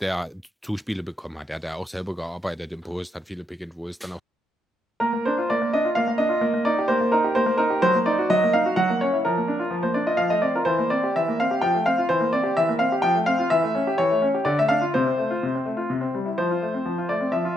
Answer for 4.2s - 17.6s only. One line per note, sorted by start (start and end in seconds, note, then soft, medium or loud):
5.00 5.12 A#3 soft
5.00 5.24 A#4 medium
5.13 5.26 A#3 soft
5.25 5.38 D4 soft
5.25 5.49 C5 medium
5.38 5.50 F4 soft
5.50 5.60 A#3 soft
5.50 5.73 D5 medium
5.62 5.74 A#3 soft
5.73 5.86 D4 soft
5.73 5.87 D#5 medium
5.85 5.97 F4 soft
5.95 6.06 A#3 soft
5.95 6.10 F5 medium
6.08 6.20 A#3 soft
6.18 6.31 D4 soft
6.18 6.66 D#5 medium
6.29 6.42 F4 soft
6.41 6.52 A#3 medium
6.54 6.67 A#3 soft
6.65 6.79 D#4 soft
6.65 6.87 D5 medium
6.79 6.91 G4 soft
6.88 6.99 A#3 medium
6.88 7.12 C5 medium
7.01 7.14 A#3 soft
7.12 7.25 D#4 soft
7.12 7.36 A#4 medium
7.24 7.37 G4 soft
7.35 7.45 A#3 soft
7.35 7.59 C5 medium
7.46 7.60 A#3 medium
7.58 7.71 D#4 soft
7.58 7.82 A#4 medium
7.70 7.83 G4 soft
7.82 7.94 F#3 medium
7.82 7.96 C5 loud
7.95 8.07 A#3 soft
8.06 8.19 D#4 soft
8.06 8.27 D5 medium
8.19 8.31 F#4 soft
8.30 8.41 F#3 medium
8.30 8.51 D#5 medium
8.44 8.55 A#3 soft
8.53 8.66 D#4 soft
8.53 8.77 F5 medium
8.66 8.77 F#4 soft
8.76 8.88 F#3 medium
8.76 9.00 F#5 medium
8.90 9.02 A#3 soft
9.01 9.14 C#4 soft
9.01 9.15 C#5 medium
9.13 9.25 E4 soft
9.25 9.37 F3 soft
9.25 9.81 A#4 medium
9.38 9.50 A#3 soft
9.48 9.61 D4 soft
9.59 9.73 F4 soft
9.71 9.83 F3 soft
9.83 9.96 A#3 soft
9.83 9.96 C5 medium
9.94 10.08 D4 soft
9.94 10.07 D5 medium
10.06 10.19 F4 soft
10.06 10.20 D#5 medium
10.17 10.31 F3 soft
10.17 10.31 F5 medium
10.30 10.44 A3 soft
10.30 10.43 D#5 medium
10.42 10.56 C4 soft
10.42 10.55 D5 medium
10.55 10.68 F4 soft
10.55 10.68 A#4 medium
10.65 10.79 E3 soft
10.65 10.91 C5 medium
10.79 10.92 A#3 soft
10.90 11.04 C4 soft
10.90 11.13 D5 medium
11.04 11.16 G4 soft
11.16 11.28 E3 soft
11.16 11.37 E5 medium
11.28 11.41 A#3 soft
11.40 11.52 C4 soft
11.40 11.63 F5 medium
11.51 11.63 G4 soft
11.61 11.74 F3 soft
11.61 11.86 G5 medium
11.74 11.87 A3 soft
11.86 11.99 C4 soft
11.86 12.07 F5 medium
11.98 12.10 F4 soft
12.09 12.21 E3 soft
12.09 12.31 C5 medium
12.21 12.34 A#3 soft
12.33 12.46 C4 soft
12.33 12.54 D5 medium
12.43 12.57 G4 soft
12.57 12.69 E3 medium
12.57 12.71 E5 medium
12.69 12.81 A#3 soft
12.79 12.93 C4 soft
12.79 12.94 F5 medium
12.92 13.04 G4 soft
13.02 13.15 F3 medium
13.02 13.17 G5 medium
13.15 13.28 A3 soft
13.26 13.40 C4 soft
13.26 13.48 F5 medium
13.39 13.51 F4 soft
13.50 13.62 E3 medium
13.50 13.94 E5 medium
13.63 13.75 A3 soft
13.75 13.87 C#4 soft
13.87 13.99 G4 soft
13.98 14.10 E3 medium
13.98 14.26 C#5 medium
14.11 14.23 A3 soft
14.22 14.34 C#4 soft
14.34 14.46 G4 soft
14.45 14.57 D3 medium
14.45 14.57 D5 medium
14.59 14.71 A3 soft
14.59 14.70 E5 medium
14.69 14.83 D4 soft
14.69 14.83 F5 medium
14.82 14.94 F4 soft
14.94 15.06 C3 medium
14.94 15.52 C5 medium
15.06 15.19 C4 soft
15.18 15.31 A3 soft
15.30 15.43 F4 soft
15.43 15.55 C3 soft
15.55 15.68 C4 soft
15.66 15.79 A3 soft
15.77 15.90 F4 soft
15.90 16.02 C3 soft
16.01 16.15 C4 soft
16.14 16.28 G3 soft
16.26 16.39 E4 soft
16.38 16.50 F3 soft
16.38 17.09 C5 medium
16.51 16.63 F4 soft
16.62 16.75 A3 soft
16.74 16.87 C4 soft
16.86 16.97 F3 soft
16.98 17.11 F4 soft
17.09 17.22 A3 soft
17.09 17.31 D5 medium
17.21 17.34 C4 soft
17.32 17.45 F3 soft
17.32 17.57 E5 medium
17.45 17.57 F4 soft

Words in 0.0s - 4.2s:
der Zuspiele bekommen hat. Er hat ja auch selber gearbeitet im Post, hat viele Pick and Rolls dann auch